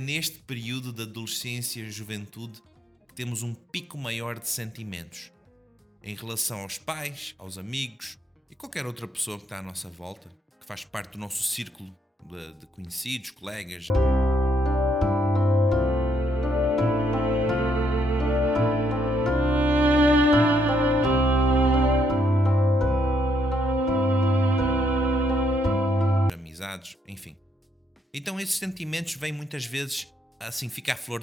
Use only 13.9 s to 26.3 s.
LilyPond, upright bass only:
\new Staff \with { instrumentName = "Upright bass" } { \clef bass \time 5/8 \key c \major \tempo 4 = 85 c,4. g,4 | c,4. a,,4 | c,4. a,,4 | c,4. a,,4 |
c,4. g,4 | c,4. g,4 | c,4. g,4 | }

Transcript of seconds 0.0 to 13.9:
neste período de adolescência e juventude temos um pico maior de sentimentos em relação aos pais, aos amigos e qualquer outra pessoa que está à nossa volta, que faz parte do nosso círculo de conhecidos, colegas,